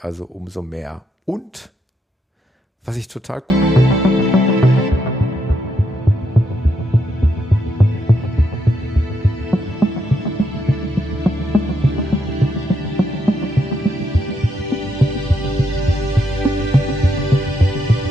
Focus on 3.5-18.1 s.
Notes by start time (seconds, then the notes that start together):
Already playing: C2 G3 C4 E4 A4
3.76 C3
4.05 G3
4.34 G3
4.62 C3
4.91 E2 B3 E4 A4
5.20 B2
5.49 E2
5.78 A2
6.07 A2
6.36 B2
6.64 E2
6.93 B2
7.22 E2
7.51 A2
7.80 A2
8.09 B2
8.38 E2
8.67 B2
8.95 E2
9.24 A2
9.53 D2 G3 D4
9.82 A3
10.11 D3
10.39 A3
10.68 D3
10.97 G3
11.26 G3
11.55 A3
11.83 D3 G4
12.12 A3
12.41 D3
12.70 G3
12.99 G3
13.28 A3
13.57 D3
13.85 A3
14.14 G1 G2 D4 B4
14.43 B2
14.72 D4
15.01 D3
15.30 G2
15.59 D3
15.87 G2
16.16 B2
16.45 D4
16.74 D3
17.03 G2
17.32 D3
17.60 G2
17.89 B2